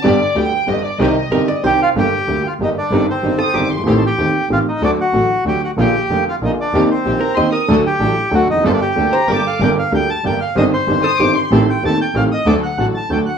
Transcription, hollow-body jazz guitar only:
X:1
M:3/4
L:1/16
Q:1/4=188
K:Cm
V:1 name="Hollow-body jazz guitar"
z12 | z4 B2 d2 c4 | [K:Gm] z12 | z6 A2 G4- |
G z8 z3 | z12 | z12 | z6 B2 e2 B2 |
z12 | z6 c2 B A3 | z12 | z6 A2 G4- |
G z8 z3 | z12 |]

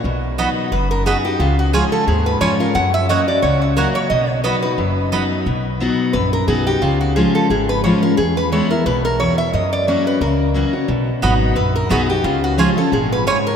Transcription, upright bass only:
X:1
M:4/4
L:1/8
Q:"Swing" 1/4=177
K:B
V:1 name="Upright bass" clef=bass
B,,,4 F,,,4 | C,,4 D,,2 ^E,,2 | F,,4 C,,4 | B,,,4 F,,,4 |
B,,,4 A,,,2 B,,,2 | C,,4 G,,,4 | E,,4 B,,,4 | F,,4 C,,4 |
B,,,2 G,,,2 A,,,2 B,,,2 | C,,4 G,,,4 |]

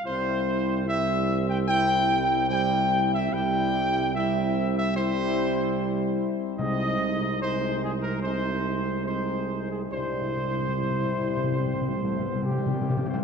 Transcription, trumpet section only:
X:1
M:4/4
L:1/16
Q:1/4=73
K:C
V:1 name="Trumpet section"
c4 e3 g g4 g3 e | g4 e3 e c6 z2 | _e4 c2 _A _B c4 c3 A | c12 G3 c |]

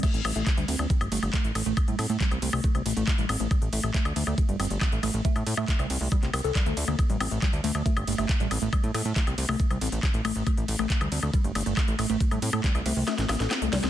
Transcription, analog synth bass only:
X:1
M:4/4
L:1/16
Q:1/4=138
K:Gmix
V:1 name="Analog synth bass" clef=bass
z A,,, A,,, A,,, z D,, D,, D,, z G,,, G,,, G,,, z A,,, A,,, A,,, | z A,, A,, A,, z C,, C,, C,, z C,, A,,, A,,, z A,,, A,,, A,,, | z A,,, A,,, A,,, z D,, D,, D,, z G,,, G,,, G,,, z A,,, A,,, A,,, | z A,, A,, A,, z C,, C,, C,, z C,, C,, C,, z D,, D,, D,, |
z A,,, A,,, A,,, z D,, D,, D,, z G,,, G,,, G,,, z A,,, A,,, A,,, | z A,, A,, A,, z C,, C,, C,, z C,, A,,, A,,, z A,,, A,,, A,,, | z A,,, A,,, A,,, z D,, D,, D,, z G,,, G,,, G,,, z A,,, A,,, A,,, | z A,, A,, A,, z C,, C,, C,, z A,,, A,,, A,,, z C,, C,, C,, |]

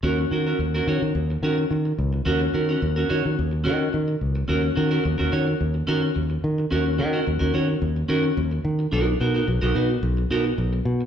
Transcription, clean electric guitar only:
X:1
M:4/4
L:1/16
Q:1/4=108
K:Ebm
V:1 name="Clean electric guitar"
[DGB] z [DGB] [DGB] z [DGB] [DGd] z3 [DGB] z4 z | [DGB] z [DGB] [DGB] z [DGB] [DGd] z3 [DGB] z4 z | [DGB] z [DGB] [DGB] z [DGB] [DGd] z3 [DGB] z4 z | [DGB] z [DGB] [DGB] z [DGB] [DGd] z3 [DGB] z4 z |
[^D^F^A] z [DFA] [DFA] z [DFA] [DF=B] z3 [DFA] z4 z |]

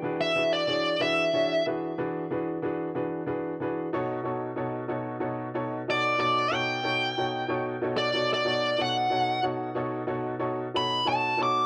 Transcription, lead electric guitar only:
X:1
M:12/8
L:1/16
Q:3/8=62
K:Bdor
V:1 name="Lead electric guitar"
=g e2 d3 e4 z12 z2 | z12 d2 d2 =g8- | =g d2 d3 f4 z8 b2 a2 d'2 |]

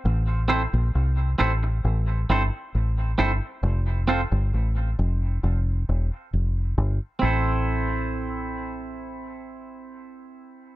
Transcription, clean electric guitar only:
X:1
M:4/4
L:1/8
Q:1/4=67
K:Am
V:1 name="Clean electric guitar"
z [CEAc] z [CEAc] z [CEAc] z [CEAc] | z [CFAc] z6 | [CEAc]8 |]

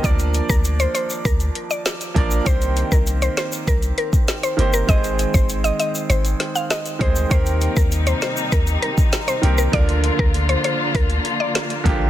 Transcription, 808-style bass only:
X:1
M:4/4
L:1/16
Q:1/4=99
K:Bbmix
V:1 name="808-style bass" clef=bass
D,,3 D,,3 z2 D,,2 z4 B,,,2 | C,,3 C,,3 z2 C,,2 z4 G,,,2 | A,,,3 A,,,3 z2 A,,,2 z4 D,,2 | E,,3 E,,3 z2 E,,2 z4 C,,2 |
D,,3 D,,3 z2 D,,2 z4 B,,,2 |]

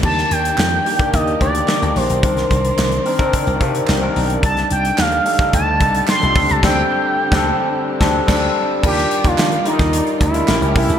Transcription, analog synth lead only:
X:1
M:4/4
L:1/16
Q:1/4=109
K:Eblyd
V:1 name="Analog synth lead"
a2 g6 e2 d4 c2- | c12- c2 z2 | a2 g2 f4 a4 c'3 a | g12 z4 |
G3 F3 E4 =E4 E2 |]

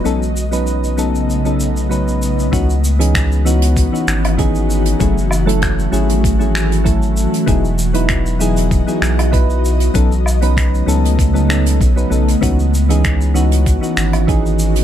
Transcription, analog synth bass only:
X:1
M:4/4
L:1/8
Q:"Swing 16ths" 1/4=97
K:C#m
V:1 name="Analog synth bass" clef=bass
B,,,8 | C,,4 z G,,,3 | F,,,3 G,,,4 z | E,,,4 z B,,,3 |
B,,,3 C,,3 B,,, B,,, | C,,4 z G,,,3 |]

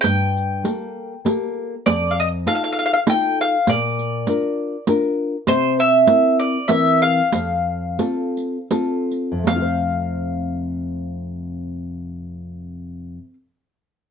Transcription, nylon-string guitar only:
X:1
M:3/4
L:1/8
Q:"Swing" 1/4=97
K:F
V:1 name="Nylon-string guitar"
G,,2 [B,GA]2 [B,GA]2 | F,,2 [_EFA]2 [EFA]2 | B,,2 [DFB]2 [DFB]2 | C,2 [CEB]2 [E,CB]2 |
F,,2 [CFA]2 [CFA]2 | [F,,C,A,CFc]6- | [F,,C,A,CFc]6 |]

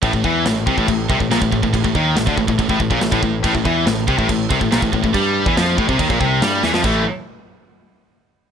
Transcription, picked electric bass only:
X:1
M:4/4
L:1/16
Q:1/4=141
K:Aphr
V:1 name="Picked electric bass" clef=bass
A,,, A,,, E,,2 A,,,2 C,, A,,, A,,,2 C,, A,,, B,,, A,,, A,,, A,,, | A,,, A,,, ^D,,2 A,,, =D,, A,,, A,,, A,,, A,,, A,,, B,,, A,,, A,,, A,,,2 | A,,, A,,, E,,2 A,,,2 C,, A,,, A,,,2 C,, A,,, B,,, A,,, A,,, A,,, | G,,3 E,, F,,2 A,,, C,, ^D,, B,,, C,,2 G,,2 E,, F,, |
A,,,2 z12 z2 |]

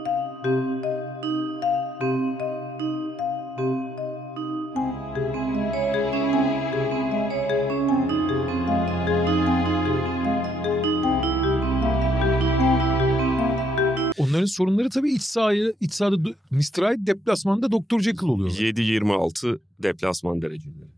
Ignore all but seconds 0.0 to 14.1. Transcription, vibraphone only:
X:1
M:4/4
L:1/8
Q:1/4=153
K:Cphr
V:1 name="Vibraphone"
z2 C z3 E z | z2 C z3 E z | z2 C z3 E z | z3 C z d z D |
z3 C z d z D | z E z C z e z E | z E z C z e z E | z =E z C z =e z E |
z =E z C z =e z E |]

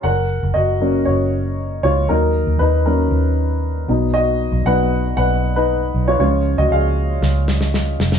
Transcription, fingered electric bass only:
X:1
M:4/4
L:1/16
Q:1/4=117
K:F#
V:1 name="Fingered electric bass" clef=bass
F,,,3 F,,, F,,,4 F,,,6 C,,2 | D,,3 D,, D,,4 D,,6 B,,,2- | B,,,3 B,,, B,,,4 B,,,6 B,,,2 | C,,3 C,, C,,4 C,,6 E,,,2 |]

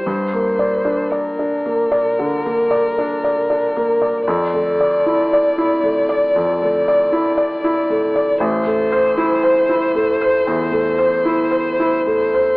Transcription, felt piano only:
X:1
M:4/4
L:1/16
Q:1/4=58
K:Gdor
V:1 name="Felt piano"
G,, B, d D d D B, d D, B, d D d D B, d | F,, A, d E d E A, d F,, A, d E d E A, d | A,,, A, c E c E A, c E,, A, c E c E A, c |]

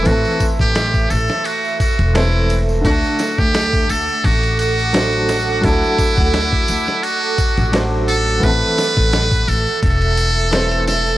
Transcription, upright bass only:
X:1
M:4/4
L:1/16
Q:"Swing 16ths" 1/4=86
K:Ador
V:1 name="Upright bass" clef=bass
A,,, z2 A,,,3 A,,, z4 E,,,4- E,,, | D,, z2 D,,3 D,, z A,,,8 | D,, z2 D,,3 D,, z4 A,,,4- A,,, | A,,, z2 A,,,3 A,,, z E,,,8 |]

